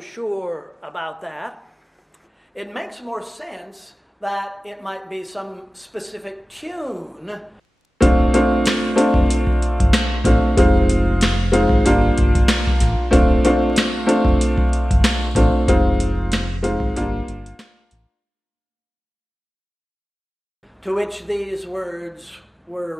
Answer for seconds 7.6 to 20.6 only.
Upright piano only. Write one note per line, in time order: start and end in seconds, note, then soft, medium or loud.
8.00 8.31 A3 medium
8.00 8.31 C4 medium
8.00 8.31 D4 medium
8.00 8.31 F4 loud
8.34 8.93 A3 medium
8.34 8.93 C4 medium
8.34 8.93 D4 medium
8.34 8.94 F4 loud
8.96 10.15 A3 medium
8.96 10.15 C4 medium
8.96 10.16 D4 medium
8.96 10.16 F4 loud
10.24 10.55 A3 medium
10.24 10.55 C4 medium
10.24 10.55 D4 medium
10.24 10.55 F4 medium
10.57 11.32 G#3 medium
10.57 11.32 C4 medium
10.57 11.32 D#4 medium
10.57 11.32 F4 loud
11.52 11.82 G#3 medium
11.52 11.82 C4 medium
11.52 11.82 D#4 medium
11.52 11.83 F4 loud
11.85 13.03 G3 medium
11.85 13.04 A#3 medium
11.85 13.04 D4 medium
11.85 13.04 F4 loud
13.11 13.41 A3 loud
13.11 13.41 C4 medium
13.11 13.42 D4 medium
13.11 13.42 F4 loud
13.44 14.04 A3 medium
13.44 14.04 C4 medium
13.44 14.04 D4 medium
13.44 14.04 F4 loud
14.06 15.26 A3 loud
14.06 15.26 C4 medium
14.06 15.26 D4 medium
14.06 15.27 F4 loud
15.35 15.65 A3 medium
15.35 15.65 C4 medium
15.35 15.66 D4 medium
15.35 15.66 F4 medium
15.68 16.42 G#3 medium
15.68 16.43 C4 medium
15.68 16.43 D#4 medium
15.68 16.43 F4 loud
16.62 16.93 G#3 medium
16.62 16.93 C4 medium
16.62 16.93 D#4 medium
16.62 16.93 F4 loud
16.96 18.14 G3 medium
16.96 18.14 A#3 medium
16.96 18.15 D4 medium
16.96 18.15 F4 loud